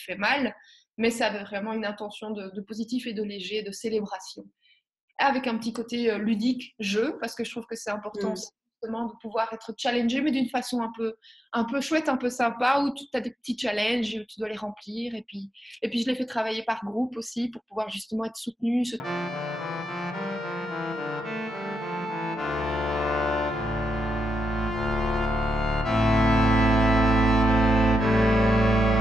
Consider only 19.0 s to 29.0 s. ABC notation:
X:1
M:3/4
L:1/16
Q:1/4=54
K:Dm
V:1 name="Pipe organ"
d4 B4 A4 | F8 f4 | [K:Am] e6 c2 ^c4 |]
V:2 name="Pipe organ" clef=bass
F, D, E, F, G, F, E, D, A, G, F, E, | [D,,D,D]4 [A,,,A,,]4 [D,,,D,,]4 | [K:Am] [A,,,A,,A,CE]8 [A,,,A,,G,A,E]4 |]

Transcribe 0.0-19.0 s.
fait mal, mais ça a vraiment une intention de positif et de léger, de célébration avec un petit côté euh, ludique, jeu, parce que je trouve que c'est important mm. justement de pouvoir être challengé, mais d'une façon un peu, un peu chouette, un peu sympa, où tu as des petits challenges, où tu dois les remplir. Et puis, et puis je les fais travailler par groupe aussi pour pouvoir justement être soutenu, se